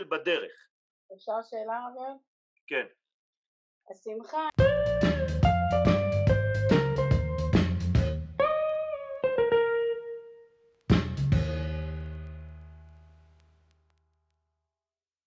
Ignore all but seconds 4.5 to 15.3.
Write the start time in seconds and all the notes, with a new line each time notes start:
4.59 A#1 D5, kick, closed hi-hat
4.86 A#1, closed hi-hat
5.01 D#2, snare, closed hi-hat
5.22 C5
5.27 D#2, closed hi-hat
5.43 F2 F5, kick, closed hi-hat
5.70 F2 D5, closed hi-hat
5.85 G2 D5, kick, snare, closed hi-hat
6.12 G1, closed hi-hat
6.27 G#1 C5, kick, closed hi-hat
6.54 G#1, closed hi-hat
6.69 C#2 A#4, snare, closed hi-hat
6.96 C#2 C5, closed hi-hat
7.11 D#2, kick, closed hi-hat
7.38 D#2, closed hi-hat
7.53 F2, kick, snare, closed hi-hat
7.80 F2, closed hi-hat
7.95 D#2, kick, closed hi-hat, crash
8.40 D#5
8.96 C#5
9.24 C5
9.38 A#4
9.52 A#4
10.90 E1, kick, snare, closed hi-hat
11.17 C#2, closed hi-hat
11.32 D#2, kick, crash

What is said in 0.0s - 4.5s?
בדרך. אפשר שאלה אבל? כן. השמחה